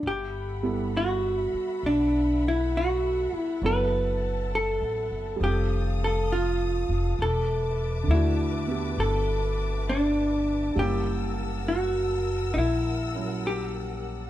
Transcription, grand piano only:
0, 0, Header, 1, 2, 480
1, 0, Start_track
1, 0, Key_signature, 1, "major"
1, 0, Tempo, 895522
1, 17, Time_signature, 4, 2, 24, 8
1, 7663, End_track
2, 0, Start_track
2, 0, Title_t, "Grand piano"
2, 0, Program_c, 0, 0
2, 114, Control_c, 0, 64, 127
2, 338, Note_on_c, 0, 55, 41
2, 339, Note_on_c, 0, 59, 39
2, 341, Note_on_c, 0, 64, 37
2, 347, Note_on_c, 0, 69, 46
2, 1942, Note_off_c, 0, 59, 0
2, 1943, Note_off_c, 0, 55, 0
2, 1944, Note_off_c, 0, 64, 0
2, 1945, Note_off_c, 0, 69, 0
2, 1946, Note_on_c, 0, 54, 53
2, 1950, Control_c, 0, 64, 0
2, 1950, Note_on_c, 0, 59, 43
2, 1953, Note_on_c, 0, 69, 57
2, 1954, Note_on_c, 0, 64, 46
2, 2046, Control_c, 0, 64, 127
2, 2874, Note_on_c, 0, 55, 44
2, 2895, Note_on_c, 0, 60, 40
2, 2902, Note_off_c, 0, 54, 0
2, 2904, Note_off_c, 0, 59, 0
2, 2906, Note_off_c, 0, 64, 0
2, 2906, Note_off_c, 0, 69, 0
2, 2907, Control_c, 0, 64, 0
2, 2917, Note_on_c, 0, 65, 38
2, 2934, Note_on_c, 0, 69, 46
2, 3007, Control_c, 0, 64, 127
2, 3842, Note_off_c, 0, 55, 0
2, 3853, Note_off_c, 0, 60, 0
2, 3863, Control_c, 0, 64, 0
2, 3864, Note_off_c, 0, 65, 0
2, 3872, Note_off_c, 0, 69, 0
2, 3958, Control_c, 0, 64, 127
2, 4307, Note_on_c, 0, 50, 48
2, 4328, Note_on_c, 0, 57, 42
2, 4347, Note_on_c, 0, 62, 46
2, 4365, Note_on_c, 0, 66, 53
2, 4649, Note_on_c, 0, 59, 39
2, 4658, Note_on_c, 0, 64, 34
2, 4665, Note_on_c, 0, 67, 44
2, 5757, Note_off_c, 0, 50, 0
2, 5764, Note_on_c, 0, 55, 43
2, 5767, Note_off_c, 0, 57, 0
2, 5769, Note_off_c, 0, 59, 0
2, 5770, Note_on_c, 0, 58, 39
2, 5773, Note_off_c, 0, 64, 0
2, 5777, Note_off_c, 0, 62, 0
2, 5777, Note_off_c, 0, 67, 0
2, 5777, Control_c, 0, 64, 0
2, 5780, Note_on_c, 0, 61, 36
2, 5786, Note_off_c, 0, 66, 0
2, 5790, Note_on_c, 0, 64, 46
2, 5879, Control_c, 0, 64, 127
2, 7040, Note_off_c, 0, 61, 0
2, 7047, Note_off_c, 0, 64, 0
2, 7048, Note_on_c, 0, 61, 37
2, 7055, Note_on_c, 0, 64, 34
2, 7065, Note_on_c, 0, 54, 40
2, 7663, Note_off_c, 0, 54, 0
2, 7663, Note_off_c, 0, 55, 0
2, 7663, Note_off_c, 0, 58, 0
2, 7663, Note_off_c, 0, 61, 0
2, 7663, Note_off_c, 0, 64, 0
2, 7663, End_track
0, 0, End_of_file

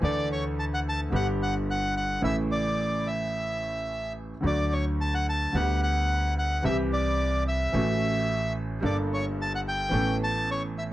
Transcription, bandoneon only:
0, 0, Header, 1, 2, 480
1, 0, Start_track
1, 0, Tempo, 549451
1, 26, Time_signature, 4, 2, 24, 8
1, 9546, End_track
2, 0, Start_track
2, 0, Title_t, "Bandoneon"
2, 0, Program_c, 0, 23
2, 31, Note_on_c, 0, 74, 81
2, 251, Note_off_c, 0, 74, 0
2, 281, Note_on_c, 0, 73, 76
2, 386, Note_off_c, 0, 73, 0
2, 516, Note_on_c, 0, 81, 74
2, 568, Note_off_c, 0, 81, 0
2, 647, Note_on_c, 0, 78, 81
2, 696, Note_off_c, 0, 78, 0
2, 776, Note_on_c, 0, 81, 81
2, 877, Note_off_c, 0, 81, 0
2, 1009, Note_on_c, 0, 78, 76
2, 1111, Note_off_c, 0, 78, 0
2, 1246, Note_on_c, 0, 78, 76
2, 1349, Note_off_c, 0, 78, 0
2, 1490, Note_on_c, 0, 78, 77
2, 1701, Note_off_c, 0, 78, 0
2, 1722, Note_on_c, 0, 78, 70
2, 1937, Note_off_c, 0, 78, 0
2, 1960, Note_on_c, 0, 76, 73
2, 2064, Note_off_c, 0, 76, 0
2, 2197, Note_on_c, 0, 74, 74
2, 2682, Note_on_c, 0, 76, 66
2, 2688, Note_off_c, 0, 74, 0
2, 3606, Note_off_c, 0, 76, 0
2, 3901, Note_on_c, 0, 74, 75
2, 4129, Note_on_c, 0, 73, 67
2, 4137, Note_off_c, 0, 74, 0
2, 4236, Note_off_c, 0, 73, 0
2, 4375, Note_on_c, 0, 81, 73
2, 4492, Note_off_c, 0, 81, 0
2, 4493, Note_on_c, 0, 78, 78
2, 4600, Note_off_c, 0, 78, 0
2, 4623, Note_on_c, 0, 81, 76
2, 4856, Note_on_c, 0, 78, 74
2, 4860, Note_off_c, 0, 81, 0
2, 5074, Note_off_c, 0, 78, 0
2, 5094, Note_on_c, 0, 78, 80
2, 5538, Note_off_c, 0, 78, 0
2, 5580, Note_on_c, 0, 78, 73
2, 5798, Note_off_c, 0, 78, 0
2, 5809, Note_on_c, 0, 76, 78
2, 5917, Note_off_c, 0, 76, 0
2, 6053, Note_on_c, 0, 74, 78
2, 6496, Note_off_c, 0, 74, 0
2, 6536, Note_on_c, 0, 76, 72
2, 7451, Note_off_c, 0, 76, 0
2, 7733, Note_on_c, 0, 74, 81
2, 7837, Note_off_c, 0, 74, 0
2, 7983, Note_on_c, 0, 73, 73
2, 8084, Note_off_c, 0, 73, 0
2, 8226, Note_on_c, 0, 81, 83
2, 8322, Note_off_c, 0, 81, 0
2, 8345, Note_on_c, 0, 78, 77
2, 8392, Note_off_c, 0, 78, 0
2, 8458, Note_on_c, 0, 79, 88
2, 8889, Note_off_c, 0, 79, 0
2, 8942, Note_on_c, 0, 81, 82
2, 9172, Note_off_c, 0, 81, 0
2, 9182, Note_on_c, 0, 73, 73
2, 9282, Note_off_c, 0, 73, 0
2, 9419, Note_on_c, 0, 76, 71
2, 9466, Note_off_c, 0, 76, 0
2, 9546, End_track
0, 0, End_of_file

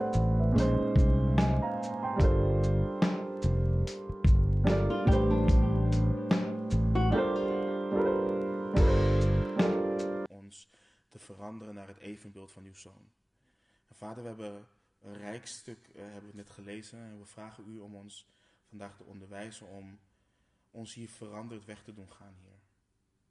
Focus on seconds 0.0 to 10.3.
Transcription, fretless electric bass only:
0, 0, Header, 1, 3, 480
1, 0, Start_track
1, 0, Tempo, 821918
1, 1281, Time_signature, 4, 2, 24, 8
1, 5992, End_track
2, 0, Start_track
2, 0, Title_t, "Fretless electric bass"
2, 0, Program_c, 0, 35
2, 87, Note_on_c, 0, 33, 91
2, 311, Note_off_c, 0, 33, 0
2, 326, Note_on_c, 0, 34, 112
2, 457, Note_off_c, 0, 34, 0
2, 561, Note_on_c, 0, 36, 86
2, 921, Note_off_c, 0, 36, 0
2, 1286, Note_on_c, 0, 31, 109
2, 1643, Note_off_c, 0, 31, 0
2, 2008, Note_on_c, 0, 29, 85
2, 2231, Note_off_c, 0, 29, 0
2, 2482, Note_on_c, 0, 31, 84
2, 2841, Note_off_c, 0, 31, 0
2, 2965, Note_on_c, 0, 33, 98
2, 3561, Note_off_c, 0, 33, 0
2, 3925, Note_on_c, 0, 33, 83
2, 4150, Note_off_c, 0, 33, 0
2, 5123, Note_on_c, 0, 31, 101
2, 5482, Note_off_c, 0, 31, 0
2, 5992, End_track
3, 0, Start_track
3, 0, Title_t, "Muted fretless electric bass strokes"
3, 468, Note_on_c, 9, 29, 47
3, 527, Note_off_c, 9, 29, 0
3, 2390, Note_on_c, 9, 29, 48
3, 2449, Note_off_c, 9, 29, 0
3, 5992, End_track
0, 0, End_of_file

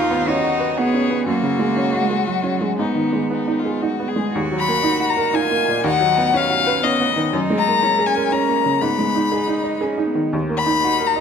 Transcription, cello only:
0, 0, Header, 1, 2, 480
1, 0, Start_track
1, 0, Key_signature, -6, "minor"
1, 0, Tempo, 499168
1, 1215, Time_signature, 3, 2, 24, 8
1, 2178, Tempo, 515907
1, 4578, Tempo, 499168
1, 10692, End_track
2, 0, Start_track
2, 0, Title_t, "Cello"
2, 0, Program_c, 0, 42
2, 0, Note_on_c, 0, 65, 107
2, 267, Note_on_c, 0, 63, 94
2, 282, Note_off_c, 0, 65, 0
2, 757, Note_on_c, 0, 59, 86
2, 771, Note_off_c, 0, 63, 0
2, 1225, Note_off_c, 0, 59, 0
2, 1230, Note_on_c, 0, 58, 89
2, 1938, Note_on_c, 0, 56, 74
2, 1953, Note_off_c, 0, 58, 0
2, 2171, Note_on_c, 0, 54, 63
2, 2185, Note_off_c, 0, 56, 0
2, 2655, Note_off_c, 0, 54, 0
2, 2660, Note_on_c, 0, 59, 65
2, 3607, Note_off_c, 0, 59, 0
2, 4097, Note_on_c, 0, 66, 79
2, 5058, Note_on_c, 0, 65, 81
2, 5073, Note_off_c, 0, 66, 0
2, 5529, Note_off_c, 0, 65, 0
2, 5535, Note_on_c, 0, 63, 93
2, 6017, Note_on_c, 0, 61, 81
2, 6032, Note_off_c, 0, 63, 0
2, 6487, Note_on_c, 0, 59, 77
2, 6501, Note_off_c, 0, 61, 0
2, 6967, Note_off_c, 0, 59, 0
2, 6987, Note_on_c, 0, 63, 92
2, 7445, Note_on_c, 0, 61, 74
2, 7459, Note_off_c, 0, 63, 0
2, 8397, Note_off_c, 0, 61, 0
2, 8406, Note_on_c, 0, 59, 56
2, 8830, Note_off_c, 0, 59, 0
2, 8889, Note_on_c, 0, 63, 67
2, 9368, Note_on_c, 0, 61, 58
2, 9383, Note_off_c, 0, 63, 0
2, 9601, Note_on_c, 0, 59, 55
2, 9615, Note_off_c, 0, 61, 0
2, 9850, Note_off_c, 0, 59, 0
2, 10315, Note_on_c, 0, 63, 71
2, 10692, Note_off_c, 0, 63, 0
2, 10692, End_track
0, 0, End_of_file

